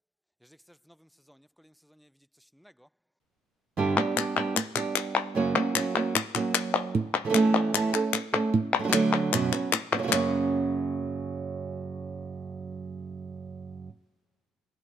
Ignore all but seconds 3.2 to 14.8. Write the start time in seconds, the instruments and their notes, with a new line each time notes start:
3.77 nylon-string guitar G2 D3 G3 B3 D4 G4
3.97 nylon-string guitar G3 B3 D4 G4
4.16 nylon-string guitar G3 B3 D4 G4, clap
4.37 nylon-string guitar G3 B3 D4 G4, clap
4.56 muted nylon-string guitar stroke, clap
4.76 nylon-string guitar G3 B3 D4 G4, clap
4.96 clap
5.35 nylon-string guitar F#2 C#3 F#3 A#3 C#4 F#4
5.55 nylon-string guitar F#3 A#3 C#4 F#4
5.75 nylon-string guitar F#3 A#3 C#4 F#4, clap
5.95 nylon-string guitar F#3 A#3 C#4 F#4, clap
6.15 muted nylon-string guitar stroke, clap
6.35 nylon-string guitar F#3 A#3 C#4 F#4, clap
6.55 clap
6.74 clap
6.95 muted nylon-string guitar stroke
7.25 nylon-string guitar E3 A3 C#4 A4
7.30 nylon-string guitar E3 A3 C#4 A4
7.34 nylon-string guitar E3 A3 C#4 A4, clap
7.74 nylon-string guitar E3 A3 C#4 A4, clap
7.93 nylon-string guitar A3 C#4 A4, clap
8.13 muted nylon-string guitar stroke, clap
8.33 nylon-string guitar A3 C#4 A4, clap
8.54 muted nylon-string guitar stroke
8.79 nylon-string guitar F#3 A3 D4 F#4
8.84 nylon-string guitar F#3 A3 D4 F#4
8.88 nylon-string guitar F#3 A3 D4 F#4
8.93 nylon-string guitar D3 F#3 A3 D4 F#4, clap
9.13 clap
9.32 nylon-string guitar F#2 B2 F#3 B3 C#4 F#4, clap
9.52 nylon-string guitar F#3 B3 C#4 F#4, clap
9.72 muted nylon-string guitar stroke, clap
9.92 nylon-string guitar F#3 B3 C#4 F#4, clap
9.98 nylon-string guitar C#3 F#3 A#3 C#4 F#4
10.03 nylon-string guitar C#3 F#3 A#3 C#4 F#4
10.08 nylon-string guitar C#3 F#3 A#3 C#4 F#4
10.12 nylon-string guitar F#2 C#3 F#3 A#3 C#4 F#4, clap